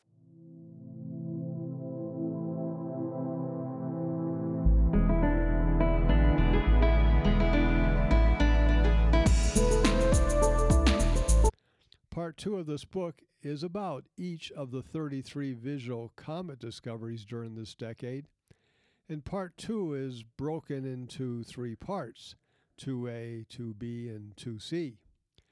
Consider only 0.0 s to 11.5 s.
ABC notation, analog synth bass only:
X:1
M:4/4
L:1/8
Q:"Swing 16ths" 1/4=104
K:Am
V:1 name="Analog synth bass" clef=bass
z8 | z8 | A,,, E,,,4 A,,, E,,, A,,,- | A,,, E,,,3 A,,, A,,,3 |
A,,, E,,,4 C,, E,,, A,,, |]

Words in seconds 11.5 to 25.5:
Part 2 of this book is about each of the 33 visual comet discoveries during this decade. And part 2 is broken into three parts 2A, 2B, and 2C.